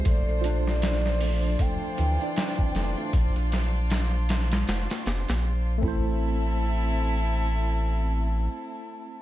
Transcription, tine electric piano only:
X:1
M:4/4
L:1/16
Q:"Swing 16ths" 1/4=78
K:Aphr
V:1 name="Tine electric piano"
z2 [F,D]8- [F,D] [Dd]4- [Dd]- | [Dd]2 z12 [A,CEc]2- | [A,CEc]16 |]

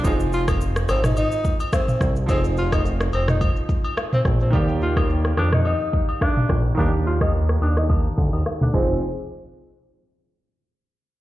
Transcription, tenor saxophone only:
X:1
M:4/4
L:1/16
Q:"Swing 16ths" 1/4=107
K:Fdor
V:1 name="Tenor saxophone"
z2 F z3 C E E3 z C3 z | C z F E z2 C E z4 z C z C | z2 F z3 D E E3 z D3 z | D z F E z2 D E z4 z D C2 |
z16 |]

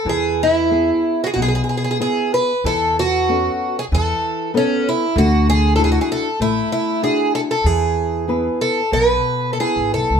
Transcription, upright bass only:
X:1
M:4/4
L:1/16
Q:1/4=94
K:E
V:1 name="Upright bass" clef=bass
E,,8 B,,,2 z6 | E,,8 E,,2 z6 | =D,,8 A,,,2 z6 | E,,8 B,,,2 z3 G,,, B,,, C,, |]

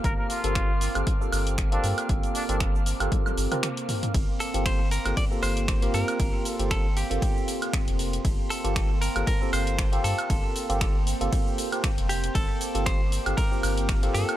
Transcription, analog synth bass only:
X:1
M:4/4
L:1/16
Q:"Swing 16ths" 1/4=117
K:Gm
V:1 name="Analog synth bass" clef=bass
G,,, z2 G,,,3 z G,,, z2 G,,,3 z G,, z | G,,, z2 G,,,3 z G,,, z2 G,,, z4 z | G,,, z2 G,,,3 z G,,, z2 G,,,3 z G,, z | G,,, z2 G,,,3 z G,,, z4 z F,,,2 z |
G,,, z2 G,,,3 z G,,, z2 G,,,3 z G,, z | G,,, z2 G,,,3 z G,,, z4 z F,,,2 z | G,,, z2 G,,,3 z G,,, z2 G,,,3 z G,, z |]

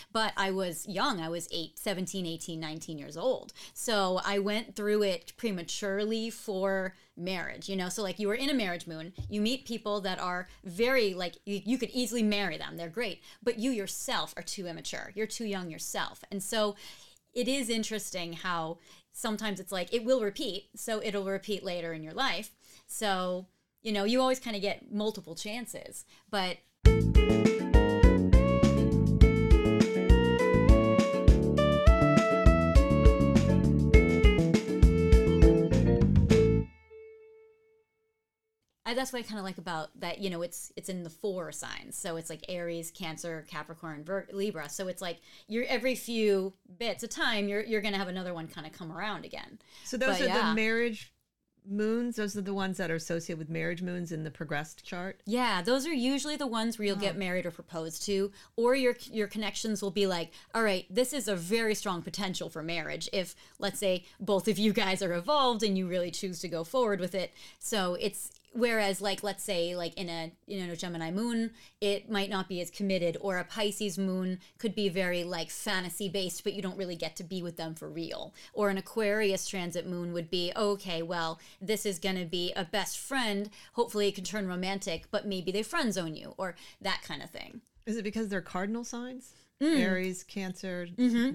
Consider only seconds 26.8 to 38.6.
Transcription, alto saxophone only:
X:1
M:4/4
L:1/8
Q:1/4=102
K:A
V:1 name="Alto saxophone"
A G A _B =B c2 z | A G A _B =B c2 z | d e2 e c3 z | A G A4- A z |
A z6 z |]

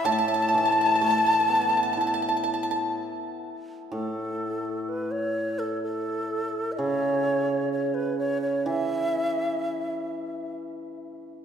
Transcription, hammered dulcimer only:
X:1
M:4/4
L:1/8
Q:1/4=63
K:none
V:1 name="Hammered dulcimer" clef=bass
A,, E, A, B, E4 | A,,6 ^C,2- | ^C,2 E,6 |]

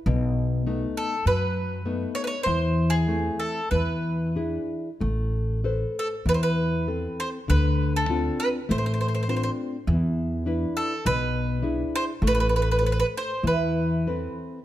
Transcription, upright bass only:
X:1
M:4/4
L:1/8
Q:1/4=99
K:Am
V:1 name="Upright bass" clef=bass
B,,,4 ^F,,4 | E,,4 E,,4 | A,,,4 E,,4 | D,,4 A,,,4 |
E,,4 B,,,4 | A,,,4 E,,4 |]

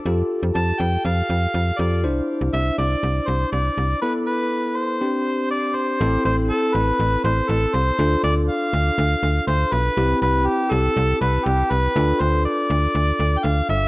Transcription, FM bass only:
X:1
M:4/4
L:1/16
Q:1/4=121
K:Am
V:1 name="FM bass" clef=bass
F,,2 z F,, F,,2 F,,2 F,,2 F,,2 F,,2 F,,2 | C,,2 z C,, C,,2 C,,2 C,,2 C,,2 C,,2 C,,2 | z16 | A,,,2 A,,,3 z A,,,2 A,,,2 A,,,2 A,,,2 C,,2 |
D,,2 D,,3 z D,,2 D,,2 D,,2 D,,2 B,,,2 | C,,2 C,,3 z C,,2 C,,2 C,,2 C,,2 C,,2 | D,,2 D,,3 z D,,2 D,,2 D,,2 D,,2 G,,,2 |]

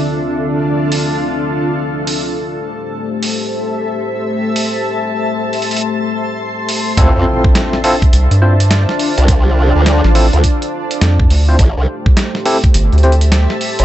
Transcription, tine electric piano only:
X:1
M:4/4
L:1/16
Q:"Swing 16ths" 1/4=104
K:Dm
V:1 name="Tine electric piano"
z16 | z16 | z16 | [CEFA]6 [CEFA] z3 [CEFc] z4 z |
z6 [CEFA] z8 [CEFc] | z6 [CEGA] z3 [CEGc] z4 z |]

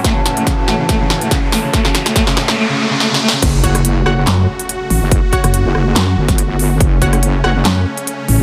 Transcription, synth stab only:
X:1
M:4/4
L:1/8
Q:"Swing 16ths" 1/4=142
K:F#phr
V:1 name="Synth stab"
z8 | z8 | z [Fcf] z [Fcf] z4 | z [Fcf] z6 |
z [Fcf] z [Fcf] z4 |]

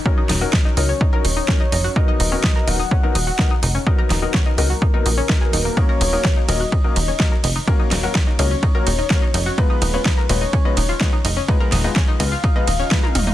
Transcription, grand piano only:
X:1
M:4/4
L:1/16
Q:1/4=126
K:Cblyd
V:1 name="Grand piano"
[G,DEB]3 [G,DEB]3 [G,DEB] z2 [G,DEB] z2 [G,DEB] z3 | [^F,=B,^D^A]3 [F,B,DA]3 [F,B,DA] z2 [F,B,DA] z2 [F,B,DA] z3 | [^F,=B,^D^A]3 [F,B,DA]3 [F,B,DA] z2 [F,B,DA] z2 [F,B,DA]4 | [G,B,DB]3 [G,B,DB]3 [G,B,DB] z2 [G,B,DB] z2 [G,B,DB] z3 |
[G,B,DB]3 [G,B,DB]3 [G,B,DB] z2 [G,B,DB] z2 [G,B,DB] z3 | [A,CFc]3 [A,CFc]3 [A,CFc] z2 [A,CFc] z2 [A,CFc] z3 | [A,CFc]3 [A,CFc]3 [A,CFc] z2 [A,CFc] z2 [A,CFc] z3 |]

